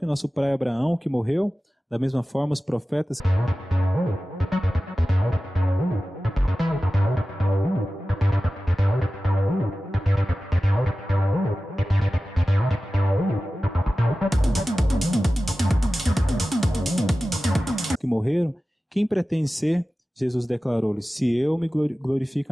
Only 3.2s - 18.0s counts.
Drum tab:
HH |--------------------------------|--------------------------------|--------------------------------|--------------------------------|
T2 |--------------------------------|--------------------------------|--------------------------------|--------------------------------|
BD |--------------------------------|--------------------------------|--------------------------------|--------------------------------|

HH |--------------------------------|--------------------------------|x-x-o-x-x-x-o-x-x-x-o-x-x-x-oxx-|x-x-o-x-x-x-o-x-x-x-o-x-x-x-oxx-|
T2 |--------------------------------|--------------------------------|--o---o---o---o---o---o---o---o-|--o---o---o---o---o---o---o---o-|
BD |--------------------------------|--------------------------------|o-------o-------o-------o-------|o-------o-------o-------o-------|